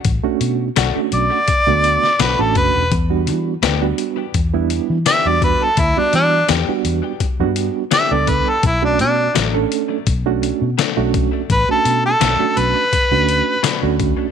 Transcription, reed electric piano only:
X:1
M:4/4
L:1/16
Q:"Swing 16ths" 1/4=84
K:Bm
V:1 name="Reed electric piano"
z [A,CDF]2 z2 [A,CDF]2 z2 [A,B,DF]2 z2 [A,CDF]2 z | z [G,B,DF]2 z2 [G,B,DF]2 z2 [G,B,DE]2 z2 [G,B,DF]2 z | z [G,B,DF]2 z2 [G,B,DF]2 z2 [G,B,DF]2 z2 [G,B,DA]2 z | z [A,CDF]2 z2 [A,CDA]2 z2 [A,CDF]2 z2 [A,CDF]2 z |
z [A,CDF]2 z2 [A,CDF]2 z2 [A,CDF]2 z2 [A,CDF]2 z |]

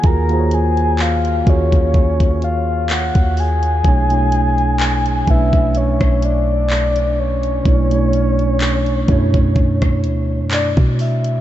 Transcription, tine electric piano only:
X:1
M:4/4
L:1/16
Q:"Swing 16ths" 1/4=63
K:Cblyd
V:1 name="Tine electric piano"
[E,B,FGAB] [E,B,FGA=cd]3 z2 [E,B,FGAd]6 z4 | [=B,,=A,=D=E^c] [B,,A,DEc]3 z2 [B,,A,^CDE=B]6 z4 | [=B,,=A,=D=E^c] [B,,A,DEc]3 z2 [B,,A,DEc]6 z4 |]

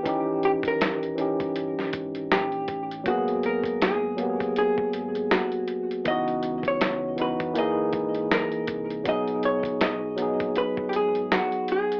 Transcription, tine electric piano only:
X:1
M:4/4
L:1/8
Q:"Swing 16ths" 1/4=80
K:B
V:1 name="Tine electric piano"
[E,CD=G]2 z [E,CDG]3 z2 | [F,A,B,G]2 z [F,A,B,=G^G]3 z2 | [E,B,DF]2 z [E,B,DF] [E,A,DG]3 z | [F,B,DG]2 z [F,B,DG]3 z2 |]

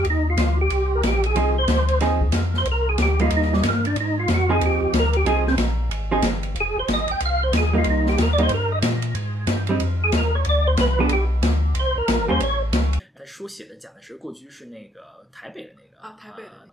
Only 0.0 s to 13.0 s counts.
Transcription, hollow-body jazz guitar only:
X:1
M:4/4
L:1/8
Q:"Swing" 1/4=184
K:Cm
V:1 name="Hollow-body jazz guitar"
z8 | [F,CEA] z3 [F,CEA] z3 | z3 [G,B,E]3 z2 | z3 [F,CEA]3 z2 |
[F,CEA] z4 [F,CEA] z2 | z6 z [G,B,E]- | [G,B,E]2 z [G,B,E] z4 | z3 [G,CE] z4 |
z3 [F,=B,D] z4 | z3 [G,B,_D] z4 |]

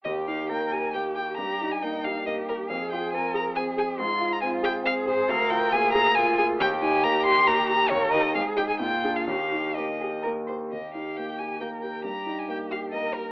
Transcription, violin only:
X:1
M:3/4
L:1/16
Q:1/4=136
K:Eb
V:1 name="Violin"
e2 f2 g2 a2 g2 g2 | b3 a g2 f2 e2 B2 | f2 g2 a2 b2 a2 a2 | c'3 b a2 g2 f2 c2 |
f2 g2 a2 b2 a2 a2 | g2 a2 b2 c'2 b2 b2 | _d2 e2 f2 g a g3 f | f4 e4 z4 |
e2 f2 g2 a2 g2 g2 | b3 a g2 f2 e2 B2 |]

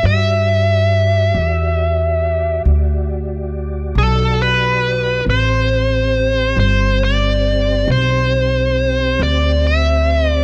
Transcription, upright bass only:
X:1
M:12/8
L:1/8
Q:3/8=46
K:Em
V:1 name="Upright bass" clef=bass
G,,3 E,,3 D,,3 B,,,3 | A,,,3 G,,,3 B,,,3 D,,3 |]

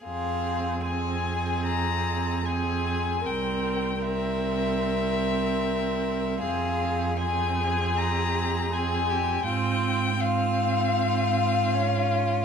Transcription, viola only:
X:1
M:4/4
L:1/8
Q:1/4=77
K:Fm
V:1 name="Viola"
C2 C4 C2 | C2 C6 | C2 C4 C2 | C2 C4 D2 |]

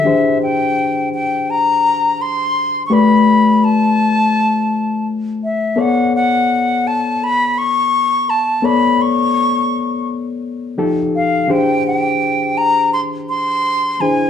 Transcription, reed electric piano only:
X:1
M:4/4
L:1/8
Q:"Swing 16ths" 1/4=84
K:Bm
V:1 name="Reed electric piano"
[E,DG^G^B]8 | [A,GBd]8 | [B,Acd]8 | [B,Acd]6 [=F,_EGA]2 |
[E,DG^G^B]6- [E,D=G^GB] [E,DEGB] |]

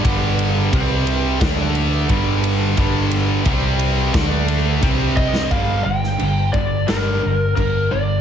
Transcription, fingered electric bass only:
X:1
M:4/4
L:1/8
Q:1/4=88
K:Cdor
V:1 name="Fingered electric bass" clef=bass
G,,,2 C,,2 D,,2 G,,,2 | G,,,2 C,,2 D,,2 C,,2 | G,,, G,,, G,,, G,,, G,,, G,,, G,,, G,,, |]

